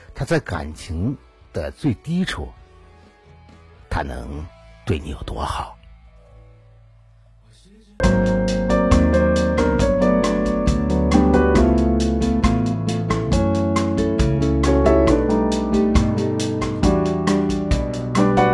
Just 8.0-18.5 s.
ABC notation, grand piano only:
X:1
M:4/4
L:1/8
Q:1/4=136
K:Glyd
V:1 name="Grand piano"
=c2 z d2 ^B2 ^A | c d3 z2 [G,B,DG] [B,FGB] | [A,E^EA] z6 z | z6 [CFAc] [EAce] |
[DABd] z6 z | z6 [DGBd] [FBdf] |]
V:2 name="Grand piano"
[F,^A,^B,]3 [F,A,B,] z4 | z [F,A,B,] z3 [F,A,B,] z2 | [^E,A,B,]8 | [E,A,C] z6 z |
z [G,A,^D] z6 | [G,DF]8 |]